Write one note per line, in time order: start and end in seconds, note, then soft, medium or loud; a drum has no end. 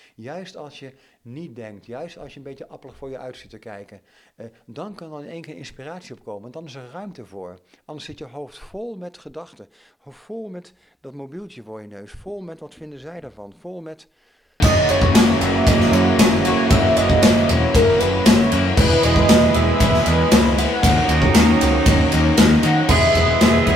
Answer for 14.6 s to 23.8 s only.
14.60 14.79 F#1 medium
14.60 15.67 F#2 medium
14.60 15.14 C#3 medium
14.60 20.79 E4 medium
14.60 18.73 C#5 medium
14.60 14.92 D#5 loud
14.60 18.73 F#5 medium
14.60 18.73 A#5 medium
14.60 kick loud
14.60 crash medium
14.64 15.16 E3 medium
14.64 15.17 A#3 medium
14.64 15.18 E4 medium
14.89 15.05 F#1 medium
14.89 15.43 C#5 loud
14.89 ride medium
15.02 kick medium
15.14 15.30 F#1 loud
15.14 15.67 C#3 medium
15.14 15.69 E3 medium
15.14 15.68 A#3 medium
15.14 snare loud
15.14 ride medium
15.18 15.69 E4 medium
15.40 15.56 F#1 loud
15.40 15.69 E5 medium
15.40 ride medium
15.67 15.83 F#1 medium
15.67 16.19 F#2 medium
15.67 16.19 C#3 medium
15.67 15.96 E3 medium
15.67 15.93 A#3 medium
15.67 15.92 E4 medium
15.67 15.95 D#5 medium
15.67 kick loud
15.67 ride loud
15.80 snare soft
15.91 16.08 F#2 medium
15.91 16.46 A#3 medium
15.91 16.45 E4 medium
15.91 16.45 C#5 loud
15.91 ride medium
15.96 16.48 E3 medium
16.18 16.50 F#1 medium
16.18 snare loud
16.18 ride loud
16.45 16.72 E3 medium
16.45 16.72 A#3 medium
16.45 16.73 E4 medium
16.45 16.72 C#5 medium
16.45 ride medium
16.70 16.87 F#1 medium
16.70 17.48 F#2 medium
16.70 17.21 C#3 medium
16.70 17.23 E3 medium
16.70 17.23 A#3 medium
16.70 17.25 E4 medium
16.70 16.98 E5 loud
16.70 kick loud
16.70 ride medium
16.96 17.12 F#1 medium
16.96 17.51 D#5 loud
16.96 ride medium
17.10 kick medium
17.22 17.39 F#1 medium
17.22 17.75 C#3 medium
17.22 17.75 E3 medium
17.22 17.76 A#3 medium
17.22 17.77 E4 medium
17.22 snare loud
17.22 ride medium
17.49 17.65 E1 medium
17.49 17.75 C#5 medium
17.49 ride medium
17.75 17.90 F#1 medium
17.75 18.26 F#2 medium
17.75 18.26 C#3 medium
17.75 18.02 E3 medium
17.75 18.01 A#3 medium
17.75 17.99 E4 medium
17.75 18.01 A#4 medium
17.75 kick loud
17.75 ride medium
17.99 18.17 F#1 medium
17.99 18.53 E3 medium
17.99 18.53 A#3 medium
17.99 18.51 E4 medium
17.99 18.26 B4 medium
17.99 ride medium
18.25 18.42 F#1 loud
18.25 18.64 C#5 loud
18.25 snare loud
18.25 ride loud
18.52 18.68 F#2 medium
18.52 18.76 E3 medium
18.52 18.77 A#3 medium
18.52 18.76 E4 medium
18.52 ride medium
18.76 18.93 E1 medium
18.76 19.27 E3 medium
18.76 19.28 G#3 medium
18.76 19.29 B3 medium
18.76 19.29 E4 loud
18.76 20.85 G#4 medium
18.76 19.05 B4 loud
18.76 20.82 B4 medium
18.76 20.82 G#5 medium
18.76 20.82 B5 medium
18.76 kick loud
18.76 crash loud
19.03 19.19 E1 medium
19.03 19.55 D#5 loud
19.03 ride medium
19.16 kick medium
19.28 19.45 E1 loud
19.28 19.79 E3 medium
19.28 19.80 G#3 medium
19.28 19.81 B3 medium
19.28 19.82 E4 medium
19.28 snare loud
19.28 ride medium
19.53 19.71 E1 medium
19.53 20.08 E5 loud
19.53 ride medium
19.80 19.97 E1 medium
19.80 20.32 E3 medium
19.80 20.08 G#3 medium
19.80 20.07 B3 medium
19.80 20.05 E4 medium
19.80 kick loud
19.80 ride medium
19.94 snare soft
20.06 20.22 E2 medium
20.06 20.59 G#3 medium
20.06 20.58 B3 medium
20.06 20.56 E4 medium
20.06 20.60 D#5 loud
20.06 ride medium
20.32 20.64 C#2 medium
20.32 snare loud
20.32 ride loud
20.58 20.83 G#3 medium
20.58 20.83 B3 medium
20.58 20.82 E4 medium
20.58 21.10 F#5 loud
20.58 ride medium
20.83 20.99 D#2 medium
20.83 21.34 D#3 medium
20.83 21.34 F#3 medium
20.83 21.35 A#3 medium
20.83 22.90 C#4 medium
20.83 22.88 D#4 medium
20.83 21.36 D#4 medium
20.83 22.91 A#4 medium
20.83 22.88 C#5 medium
20.83 22.88 F#5 medium
20.83 22.88 A#5 medium
20.83 kick loud
20.83 ride loud
21.08 21.25 D#2 medium
21.08 ride medium
21.22 kick medium
21.34 21.51 D#2 medium
21.34 21.86 D#3 medium
21.34 21.86 F#3 medium
21.34 21.88 A#3 medium
21.34 21.88 D#4 medium
21.34 snare loud
21.34 ride loud
21.61 21.78 C#2 medium
21.61 ride medium
21.86 22.03 D#2 medium
21.86 22.39 D#3 medium
21.86 22.14 F#3 medium
21.86 22.13 A#3 medium
21.86 22.11 D#4 medium
21.86 kick loud
21.86 ride loud
22.12 22.29 D#2 medium
22.12 22.65 F#3 medium
22.12 22.64 A#3 medium
22.12 22.63 D#4 medium
22.12 ride medium
22.37 22.55 D#2 loud
22.37 snare loud
22.37 ride loud
22.63 22.80 D#3 medium
22.63 22.90 F#3 medium
22.63 22.89 A#3 medium
22.63 22.88 D#4 medium
22.63 22.91 F#5 loud
22.63 ride medium
22.87 23.07 E1 medium
22.87 23.41 E3 medium
22.87 23.19 G#3 medium
22.87 23.76 G#4 medium
22.87 23.43 G#4 loud
22.87 23.76 B4 medium
22.87 23.76 E5 medium
22.87 23.42 E5 loud
22.87 23.76 B5 medium
22.87 kick loud
22.87 crash loud
22.92 23.18 B3 medium
22.92 23.17 E4 medium
23.15 23.33 E1 medium
23.15 23.42 B3 medium
23.15 23.44 E4 medium
23.15 kick medium
23.15 ride medium
23.20 23.42 G#3 medium
23.41 23.59 E1 medium
23.41 23.76 E3 medium
23.41 23.76 G#3 medium
23.41 23.76 B3 medium
23.41 23.76 E4 medium
23.41 23.67 G#4 medium
23.41 23.76 E5 loud
23.41 snare loud
23.41 ride medium
23.66 23.76 E1 medium
23.66 23.76 B3 medium
23.66 23.76 E4 medium
23.66 23.76 G#4 medium
23.66 kick medium
23.66 ride medium